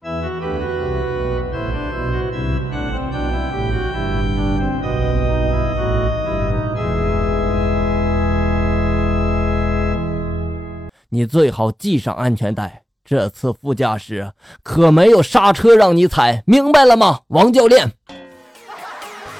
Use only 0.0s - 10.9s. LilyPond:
<<
  \new Staff \with { instrumentName = "Pipe organ" } { \time 4/4 \key b \phrygian \tempo 4 = 66 << { e''8 b'4. c''4 e''8 fis''8 | g''2 dis''2 | <e gis e''>1 | } \\ { e'16 fis'16 g'16 fis'4~ fis'16 e'16 d'16 e'16 fis'16 e'8 d'16 c'16 | d'16 e'16 g'16 fis'16 e'8 d'16 c'16 b8 dis'16 e'16 fis'8 e'16 dis'16 | gis'1 | } >> }
  \new Staff \with { instrumentName = "Pipe organ" } { \clef bass \time 4/4 \key b \phrygian <e, e>8 <d, d>8 <c, c>8 <b,, b,>8 <a,, a,>8 <b,, b,>8 <c, c>8 <a,, a,>8 | <b,, b,>8 <a,, a,>8 <g,, g,>4 <b,, b,>4 <a,, a,>8 <g,, g,>8 | <e,, e,>1 | }
>>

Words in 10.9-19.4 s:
你最好系上安全带。”这次副驾驶可没有刹车让你踩，明白了吗，王教练？